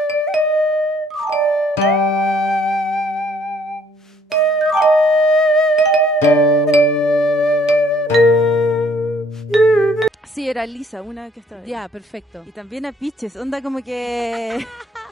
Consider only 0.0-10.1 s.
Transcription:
Already playing: shakuhachi D5
0.10 marimba D5
0.28 shakuhachi G5
0.34 marimba D#5, shakuhachi D#5
1.10 marimba D6 D#6
1.19 marimba A5 A#5
1.27 marimba D#5 G5
1.32 shakuhachi D5, marimba D5
1.77 koto G3, shakuhachi G5
1.81 marimba G5
4.32 shakuhachi D#5, marimba D#5
4.61 marimba G6
4.66 marimba D6 D#6
4.72 shakuhachi G5, marimba A5 A#5
4.77 marimba G5
4.81 shakuhachi D#5, marimba D#5
5.78 marimba D#5
5.86 marimba G5
5.94 marimba D#5
6.22 koto D3, shakuhachi D5, marimba D5
6.67 shakuhachi D5 D#5
6.74 marimba D5
7.69 marimba D5
8.09 koto A#2, shakuhachi A#4
8.14 marimba A#4
9.50 shakuhachi A4, marimba A4
9.79 shakuhachi G4
9.95 shakuhachi A4
10.02 marimba A4

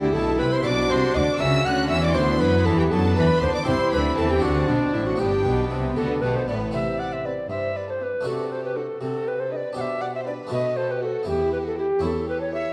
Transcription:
Already playing: double bass section D2, harpsichord D3 A3 E4 A4, cello section D3, viola section E4, violin section E4, recorder G4
0.13 double bass section B1, cello section B2, harpsichord B2, recorder A4, violin section A5
0.39 double bass section C2, cello section C3, harpsichord C3, recorder B4, violin section B5
0.52 recorder C5, violin section C6
0.63 double bass section B1, cello section B2, harpsichord B2 F#4 B4, viola section D4, violin section F#4 D6, recorder D5
0.90 double bass section C2, harpsichord C3, cello section C3, recorder C5, violin section C6
1.14 double bass section D2, harpsichord D3, cello section D3, recorder D#5, violin section D6
1.19 recorder D5
1.37 double bass section C#2, harpsichord C#3 F#4 A#4, cello section C#3, viola section C#4, violin section F#4 E6, recorder E5
1.65 double bass section D2, harpsichord D3, cello section D3, recorder F#5, violin section F#6
1.89 double bass section E2, harpsichord E3, cello section E3, recorder E5, violin section E6
2.02 recorder D5, violin section D6
2.13 double bass section D2, harpsichord D3 F#4 B4, cello section D3, viola section B3, violin section E4 C6, recorder C5
2.40 double bass section F#2, harpsichord F#3, cello section F#3, recorder B4, violin section B5
2.65 double bass section E2, harpsichord E3, cello section E3, recorder A4, violin section A5
2.78 recorder G4, violin section G5
2.91 double bass section F#2, cello section F#3, harpsichord F#3, violin section D4 A5, recorder A4
3.16 double bass section E2, harpsichord E3, cello section E3, recorder B4, violin section B5
3.41 double bass section D2, harpsichord D3, cello section D3, recorder C5, violin section C6
3.54 recorder D5, violin section D6
3.64 double bass section C2, harpsichord C3 E4 G4, cello section C3, violin section C4 C6, viola section E4, recorder C5
3.92 double bass section D2, harpsichord D3, cello section D3, recorder B4, violin section B5
4.17 double bass section E2, harpsichord E3, cello section E3, recorder A4, violin section A5
4.30 recorder G4, violin section G5
4.39 harpsichord C4 D4, viola section D4, recorder F#4, violin section F#5
4.43 double bass section D2, harpsichord D3, cello section D3
4.68 double bass section B1, harpsichord B2, cello section B2, recorder D4, violin section D5
4.93 double bass section A1, cello section A2, harpsichord A2, recorder E4, violin section E5
5.06 recorder F#4, violin section F#5
5.16 harpsichord B3 D4, violin section D4 G5, recorder G4
5.20 double bass section G1, cello section G2, harpsichord G2, viola section B3
5.45 double bass section B1, harpsichord B2, cello section B2
5.71 double bass section C2, harpsichord C3, cello section C3
5.96 double bass section D2, harpsichord D3, cello section D3, violin section B3 F#4, recorder A4
6.22 double bass section B1, cello section B2, harpsichord B2, violin section A3 G4, recorder B4
6.35 violin section A4, recorder C5
6.47 double bass section A1, harpsichord A2, cello section A2, violin section B3 B4, recorder D5
6.71 cello section C3, harpsichord C3 C4 E4, violin section C5, recorder E5
6.98 violin section D5, recorder F#5
7.12 violin section C5, recorder E5
7.24 viola section C4, violin section B4 G5, recorder D5
7.49 cello section G2, harpsichord G2, violin section C5, recorder E5
7.75 violin section B4, recorder D5
7.88 violin section A4, recorder C5
8.00 viola section C4, violin section G4 G5, recorder B4
8.21 harpsichord A3 D4 F#4
8.25 cello section C3, harpsichord C3, violin section F#4, recorder A4
8.51 violin section A4, recorder C5
8.63 violin section G4, recorder B4
8.76 viola section D4, violin section F#4 F#5, recorder A4
9.01 harpsichord C3, cello section C3, violin section F#4, recorder A4
9.26 violin section G4, recorder B4
9.39 violin section A4, recorder C5
9.51 viola section D4, violin section B4 F#5, recorder D#5
9.56 recorder D5
9.73 harpsichord B2 D4 G4, cello section B2
9.77 violin section C5, recorder F#5
9.81 recorder E5
10.01 violin section D5, recorder F#5
10.15 violin section C5, recorder E5
10.26 viola section D4, violin section B4 G5, recorder D5
10.47 harpsichord A3 B3 F#4
10.51 harpsichord B2, cello section B2, violin section B4, recorder D#5
10.76 violin section A4, recorder C5
10.90 violin section G4, recorder B4
11.02 violin section F#4 A5, viola section F#4, recorder A4
11.23 harpsichord E2 B3 E4, violin section E4
11.28 cello section E2, recorder G4
11.53 violin section G4, recorder B4
11.65 violin section F#4, recorder A4
11.78 violin section E4 B5, viola section G4, recorder G4
11.99 harpsichord E2 C#4 E4, cello section E2, violin section E4
12.05 recorder A4
12.27 violin section G4, recorder B4
12.40 violin section A4, recorder C#5
12.52 viola section G4, violin section C#5 C#6, recorder E5

